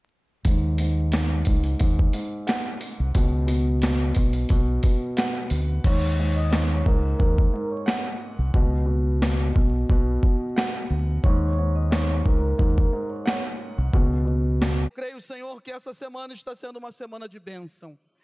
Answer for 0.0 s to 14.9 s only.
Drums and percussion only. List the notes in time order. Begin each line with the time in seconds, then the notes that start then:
0.45 kick, closed hi-hat
0.78 closed hi-hat
1.12 snare, closed hi-hat
1.45 kick, closed hi-hat
1.64 closed hi-hat
1.79 kick, closed hi-hat
1.99 kick
2.13 closed hi-hat
2.47 snare, closed hi-hat
2.81 closed hi-hat
3.15 kick, closed hi-hat
3.48 closed hi-hat
3.82 snare, closed hi-hat
4.15 kick, closed hi-hat
4.33 closed hi-hat
4.49 kick, closed hi-hat
4.83 kick, closed hi-hat
5.17 snare, closed hi-hat
5.50 closed hi-hat
5.84 kick, crash
6.53 snare
6.86 kick
7.20 kick
7.38 kick
7.88 snare
8.54 kick
9.22 snare
9.56 kick
9.90 kick
10.23 kick
10.58 snare
11.24 kick
11.92 snare
12.26 kick
12.59 kick
12.78 kick
13.27 snare
13.93 kick
14.62 snare